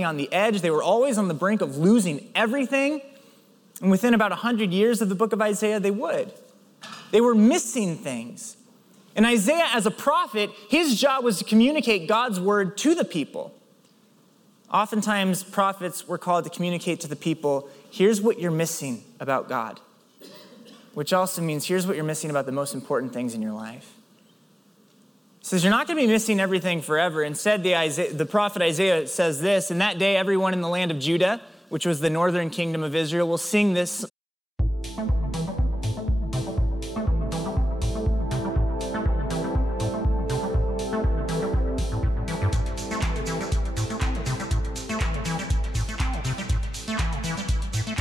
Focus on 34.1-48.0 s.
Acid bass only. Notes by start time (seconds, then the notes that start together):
34.59 A2
34.98 A3
35.09 E3
35.23 C3
35.34 E3
35.47 G3
35.59 C4
35.83 A2
35.97 A3
36.22 C3
36.33 C3
36.47 G3
36.58 A2
36.96 A3
37.07 E3
37.21 C3
37.32 E3
37.46 G3
37.57 C4
37.82 A2
37.95 A3
38.20 C3
38.31 C3
38.45 G3
38.56 A2
38.94 A3
39.05 E3
39.19 C3
39.30 E3
39.44 G3
39.55 C4
39.80 A2
39.94 A3
40.18 C3
40.30 C3
40.43 G3
40.54 A2
40.93 A3
41.04 E3
41.18 C3
41.29 E3
41.42 G3
41.54 C4
41.78 C3
41.92 A2
42.03 A2
42.17 A2
42.28 E3
42.42 G2
42.53 A2
42.91 A3
43.02 E3
43.16 C3
43.27 E3
43.41 G3
43.77 A2
43.90 A3
44.01 C4
44.15 C3
44.26 C3
44.40 G3
44.51 A2
44.89 A3
45.01 E3
45.14 C3
45.25 E3
45.39 G3
45.75 A2
45.89 A3
46.00 C4
46.13 C3
46.25 C3
46.38 G3
46.49 A2
46.88 A3
46.99 E3
47.12 C3
47.24 E3
47.37 G3
47.73 A2
47.87 A3